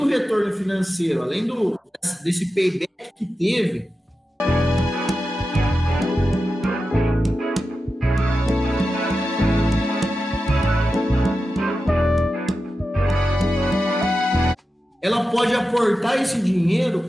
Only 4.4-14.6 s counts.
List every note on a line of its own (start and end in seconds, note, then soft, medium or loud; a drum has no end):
4.40 4.45 F#3 medium
4.40 4.46 B3 medium
4.40 4.47 D4 medium
4.40 6.90 D4 medium
4.40 4.47 E4 medium
4.40 6.96 F#4 medium
4.40 4.48 G#4 medium
4.40 6.90 B4 medium
4.40 4.80 D5 loud
4.40 6.90 G#5 medium
4.45 4.84 E1 loud
4.45 5.58 F#3 medium
4.45 4.68 F#3 medium
4.45 5.58 B3 medium
4.45 4.61 B3 medium
4.45 5.59 D4 medium
4.45 4.61 D4 medium
4.45 5.59 E4 medium
4.45 4.60 G#4 medium
4.45 5.59 G#4 medium
4.61 muted clean electric guitar stroke soft
4.76 muted clean electric guitar stroke soft
4.76 muted conga soft
4.92 5.06 F#3 soft
4.92 5.07 B3 soft
4.92 5.07 D4 medium
4.92 5.08 G#4 medium
5.07 muted clean electric guitar stroke soft
5.07 high conga medium
5.23 muted clean electric guitar stroke soft
5.40 muted fingered electric bass stroke soft
5.53 5.68 G#1 medium
5.53 5.68 F#3 medium
5.53 5.68 B3 medium
5.53 5.69 D4 medium
5.53 5.69 G#4 medium
5.53 low conga medium
5.69 5.95 E1 medium
5.69 muted clean electric guitar stroke soft
5.86 5.99 F#3 medium
5.86 6.00 B3 medium
5.86 6.00 D4 medium
5.86 6.01 G#4 medium
5.99 6.84 F#3 medium
5.99 6.85 B3 medium
5.99 6.85 D4 medium
5.99 6.86 E4 medium
5.99 6.09 G4 medium
5.99 muted clean electric guitar stroke soft
5.99 muted conga soft
6.09 6.89 G#4 medium
6.16 6.29 F#1 medium
6.16 muted clean electric guitar stroke soft
6.33 high conga medium
6.47 muted clean electric guitar stroke soft
6.63 6.85 F#3 medium
6.63 6.79 B3 medium
6.63 6.78 D4 medium
6.63 6.77 G#4 medium
6.63 high conga medium
6.78 muted clean electric guitar stroke soft
6.91 7.30 A1 loud
6.91 7.15 G#3 medium
6.91 8.05 B3 medium
6.91 8.05 C#4 medium
6.91 7.10 C#4 medium
6.91 8.05 E4 medium
6.91 7.09 E4 medium
6.91 8.04 G#4 medium
6.91 8.06 A4 medium
6.95 7.09 G#4 medium
7.10 muted clean electric guitar stroke soft
7.25 muted clean electric guitar stroke soft
7.25 muted conga soft
7.39 7.54 G#3 medium
7.39 7.55 C#4 medium
7.39 7.55 E4 medium
7.39 7.55 G#4 medium
7.55 muted clean electric guitar stroke soft
7.55 high conga medium
7.70 muted clean electric guitar stroke soft
7.88 muted fingered electric bass stroke soft
8.01 8.76 B1 medium
8.01 8.16 G#3 medium
8.01 8.16 C#4 medium
8.01 8.17 E4 medium
8.01 8.17 G#4 medium
8.16 8.39 G#3 medium
8.16 8.39 C#4 medium
8.16 11.83 E4 medium
8.16 8.39 E4 medium
8.16 8.39 G#4 medium
8.16 11.83 C#5 medium
8.16 11.83 A5 medium
8.16 muted conga soft
8.46 9.31 A3 medium
8.46 9.31 B3 medium
8.46 9.32 C#4 medium
8.46 9.32 E4 medium
8.46 9.33 A4 medium
8.46 muted clean electric guitar stroke soft
8.46 muted conga soft
8.63 8.77 G#3 soft
8.63 8.78 C#4 soft
8.63 8.78 E4 soft
8.63 8.78 G#4 medium
8.79 muted clean electric guitar stroke soft
8.79 high conga medium
8.94 9.08 G#3 medium
8.94 9.09 C#4 medium
8.94 9.09 E4 medium
8.94 9.10 B4 medium
9.10 muted clean electric guitar stroke soft
9.10 high conga medium
9.25 muted clean electric guitar stroke soft
9.38 9.77 A1 loud
9.38 10.51 G#3 medium
9.38 9.62 G#3 medium
9.38 10.51 B3 medium
9.38 10.52 C#4 medium
9.38 9.56 C#4 medium
9.38 10.52 E4 medium
9.38 9.55 E4 medium
9.38 9.55 G#4 medium
9.56 muted clean electric guitar stroke soft
9.71 muted clean electric guitar stroke soft
9.71 muted conga soft
9.87 10.01 G#3 soft
9.87 10.02 C#4 soft
9.87 10.02 E4 medium
9.87 10.02 G#4 medium
10.02 muted clean electric guitar stroke soft
10.02 high conga medium
10.18 muted clean electric guitar stroke soft
10.33 muted fingered electric bass stroke soft
10.48 10.60 C#2 medium
10.48 10.63 G#3 medium
10.48 10.64 C#4 medium
10.48 10.64 E4 medium
10.48 10.66 G#4 medium
10.48 low conga medium
10.63 10.88 A1 medium
10.63 10.86 G#3 medium
10.63 10.86 C#4 medium
10.63 10.86 E4 medium
10.63 10.87 B4 medium
10.63 muted conga soft
10.92 11.77 A3 medium
10.92 11.78 B3 medium
10.92 11.78 C#4 medium
10.92 11.78 E4 medium
10.92 11.79 A4 medium
10.92 muted clean electric guitar stroke soft
10.92 muted conga soft
11.10 11.22 B1 medium
11.10 11.29 G#3 soft
11.10 11.28 C#4 soft
11.10 11.28 E4 soft
11.10 11.28 G#4 medium
11.25 high conga medium
11.41 muted clean electric guitar stroke soft
11.56 11.78 G#3 medium
11.56 11.73 C#4 medium
11.56 11.73 E4 medium
11.56 11.72 G#4 medium
11.56 high conga medium
11.73 muted clean electric guitar stroke soft
11.86 12.23 E1 loud
11.86 12.98 F#3 medium
11.86 12.09 F#3 medium
11.86 12.98 B3 medium
11.86 12.02 B3 medium
11.86 12.99 D4 medium
11.86 12.02 D4 medium
11.86 12.99 E4 medium
11.86 13.00 G#4 medium
11.86 12.01 G#4 medium
11.86 12.46 D5 loud
12.02 muted clean electric guitar stroke soft
12.18 muted clean electric guitar stroke soft
12.18 muted conga soft
12.33 12.47 F#3 soft
12.33 12.48 B3 soft
12.33 12.49 D4 medium
12.33 12.49 G#4 medium
12.49 muted clean electric guitar stroke soft
12.49 high conga medium
12.65 muted clean electric guitar stroke soft
12.80 13.58 D5 medium
12.80 muted fingered electric bass stroke soft
12.94 13.69 F#1 medium
12.94 13.09 F#3 medium
12.94 13.09 B3 medium
12.94 13.10 D4 medium
12.94 13.11 G#4 medium
13.09 13.32 F#3 medium
13.09 13.32 B3 medium
13.09 13.33 D4 medium
13.09 14.55 G#4 medium
13.09 13.33 G#4 medium
13.09 14.55 F#5 medium
13.09 14.55 B5 medium
13.09 muted conga soft
13.40 14.24 F#3 medium
13.40 14.25 B3 medium
13.40 14.25 D4 medium
13.40 14.25 E4 medium
13.40 14.26 G#4 medium
13.40 muted clean electric guitar stroke soft
13.40 muted conga soft
13.57 13.71 F#3 soft
13.57 13.72 B3 soft
13.57 13.72 D4 soft
13.57 13.73 G#4 soft
13.57 13.74 C#5 medium
13.72 14.04 D5 medium
13.72 muted clean electric guitar stroke soft
13.72 high conga medium
13.88 14.02 F#3 medium
13.88 14.03 B3 medium
13.88 14.03 D4 medium
13.88 14.04 B4 medium
14.02 14.55 F#5 loud
14.02 muted clean electric guitar stroke soft
14.02 high conga medium
14.19 muted clean electric guitar stroke soft
14.32 14.55 E1 loud
14.32 14.55 F#3 medium
14.32 14.55 B3 medium
14.32 14.50 B3 medium
14.32 14.55 D4 medium
14.32 14.50 D4 medium
14.32 14.55 E4 medium
14.32 14.49 G#4 medium
14.32 14.55 B4 medium
14.50 muted clean electric guitar stroke soft